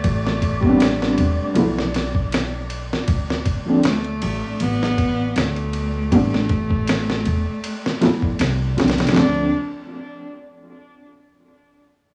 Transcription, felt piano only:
X:1
M:4/4
L:1/16
Q:"Swing 16ths" 1/4=79
K:Ddor
V:1 name="Felt piano"
z3 [G,B,CD]4- [G,B,CD] [F,A,B,E] z6 z | z3 [F,A,CD] z12 | [G,B,CD] z8 z [F,A,B,E] z3 [F,A,CD]2 | [F,A,CD]2 z12 z2 |]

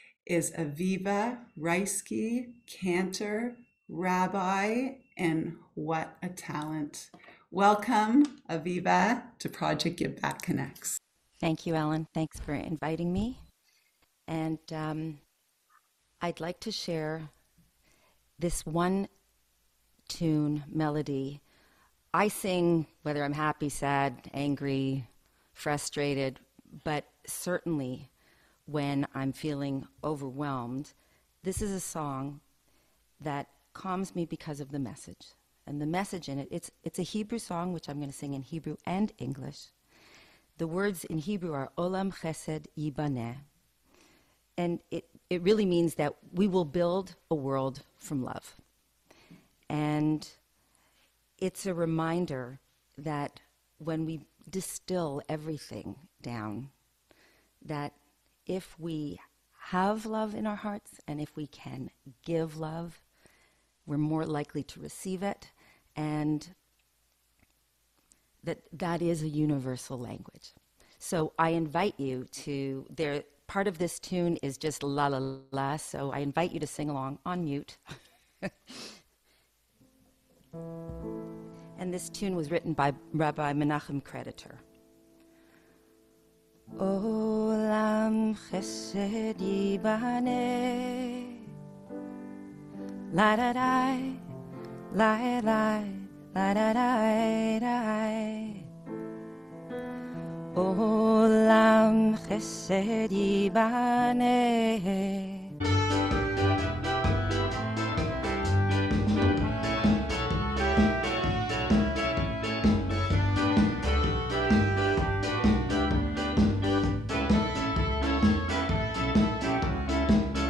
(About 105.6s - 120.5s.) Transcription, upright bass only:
X:1
M:4/4
L:1/8
Q:"Swing" 1/4=129
K:G
V:1 name="Upright bass" clef=bass
G,,,2 A,,, G,,, E,,,2 G,,,2 | A,,,2 B,,, C,, G,,,2 G,,,2 | [K:Amix] A,,, B,,, C,, B,,, C,,2 B,,,2 | A,,, B,,, C,, B,,, A,,,2 F,,,2 |
G,,, A,,, B,,, C,, B,,,2 G,,,2 | G,,, A,,, B,,, C,, D,,2 G,,,2 | A,,, C,, B,,, A,,, C,,2 E,,2 | A,,, B,,, A,,, B,,, C,,2 C,,2 |]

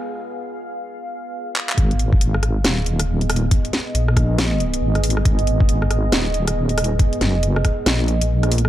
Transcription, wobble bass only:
X:1
M:4/4
L:1/8
Q:"Swing 16ths" 1/4=138
K:G#dor
V:1 name="Wobble bass" clef=bass
z8 | G,,,4 D,,,4 | z2 A,,,4 G,,,2 | G,,,4 D,,,4 |
z F,,,2 z A,,,4 |]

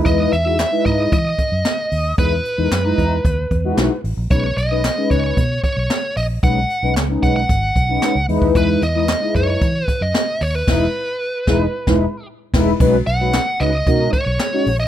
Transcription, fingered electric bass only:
X:1
M:4/4
L:1/16
Q:1/4=113
K:B
V:1 name="Fingered electric bass" clef=bass
E,,2 E,,3 z G,,2 E,2 z F,, z2 D,,2 | E,,2 z E,, F,,2 E,,2 D,,2 E,,2 B,,, z =A,,, ^A,,, | B,,,2 B,,,3 z C,,2 B,,2 z B,,, z2 A,,,2 | B,,,2 z B,,, C,,2 B,,,2 G,,,2 B,,,2 z C,, E,, D,, |
E,,2 E,,3 z F,,2 E,2 z F,, z2 D,,2 | E,,,2 z4 E,,,2 z E,,,2 z3 E,,,2 | B,,,2 B,,,3 z C,,2 B,,2 z B,,, z2 A,,,2 |]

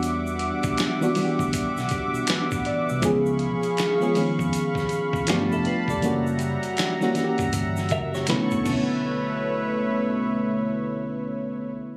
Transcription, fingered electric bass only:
X:1
M:4/4
L:1/16
Q:"Swing 16ths" 1/4=80
K:Bm
V:1 name="Fingered electric bass" clef=bass
E,,3 z4 D,, z B,,,2 z2 A,,, z =C,, | z6 z ^E,, z4 G,,, =F,,, z F,,, | F,,,3 z4 G,,,3 F,,,2 B,,, z B,,,2- | B,,,16 |]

